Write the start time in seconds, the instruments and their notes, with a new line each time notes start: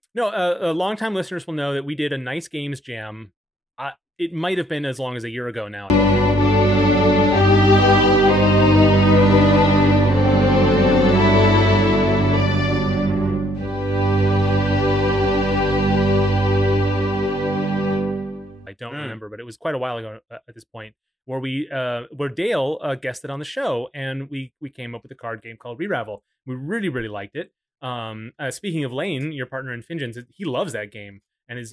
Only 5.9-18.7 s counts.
Already playing: double bass section G1, cello section G2, viola section F#3 D4, violin section D4 B4
6.38 viola section F#3 D4, violin section D4 A4
7.34 double bass section G1, cello section G2, viola section G3 D#4, violin section G4
7.80 violin section B4
8.27 viola section G3 D#4, violin section D#4 C5
8.74 violin section B4
9.17 violin section D4
10.12 viola section F#3 D4, violin section C4 A4
11.16 violin section E4
12.35 violin section D5
13.59 double bass section G1, cello section G2, viola section D4 G4, violin section G4 B4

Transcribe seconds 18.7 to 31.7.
I don't Mm. remember, but it was quite a while ago uh, at this point. Where we, uh, where Dale uh, guested on the show, and we we came up with a card game called Reravel. We really really liked it. Um, uh, speaking of Lane, your partner in Fingens, he loves that game and is